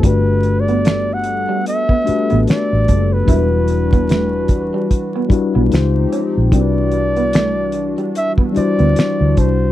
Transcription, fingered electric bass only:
X:1
M:4/4
L:1/16
Q:"Swing 16ths" 1/4=74
K:G
V:1 name="Fingered electric bass" clef=bass
G,,,6- G,,, z4 A,,, z A,,, F,,,2 | E,,,6- E,,, z4 B,,, ^C,,2 z _B,,, | C,,6- C,, z4 D,, z D,, C,,2 |]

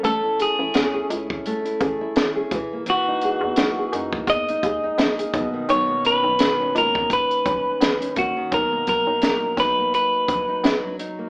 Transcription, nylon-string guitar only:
X:1
M:4/4
L:1/16
Q:"Swing 16ths" 1/4=85
K:B
V:1 name="Nylon-string guitar"
[=A,C] E G E C G E C A, E G E C G E, ^A, | E, D G D A, G D A,2 D G D A, G B,, D, | B,, A, C2 D, C A, D,3 C2 D, C A, D, | B,, A, F, D A, F, D A,2 z F, D2 F, D A, |]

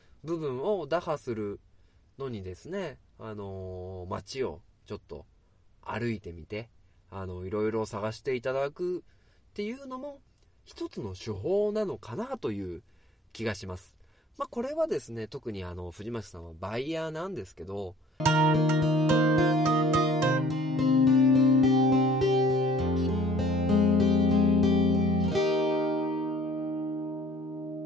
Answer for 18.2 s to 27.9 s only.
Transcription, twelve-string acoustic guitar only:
X:1
M:4/4
L:1/8
Q:"Swing 16ths" 1/4=102
K:Eb
V:1 name="Twelve-string acoustic guitar"
[E,B,EF] B, E B, F B, F C, | C, C D C G C G D | F,, A, C A, G A, G C | [E,B,EG]8 |]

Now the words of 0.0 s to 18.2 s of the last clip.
部分を打破するのにですね、あのー、街をちょっと歩いてみて、あの、いろいろ探していただくっていうのも一つの手法なのかなという気がします。まあ、これはですね、特にあの、藤巻さんはバイヤーなんですけど、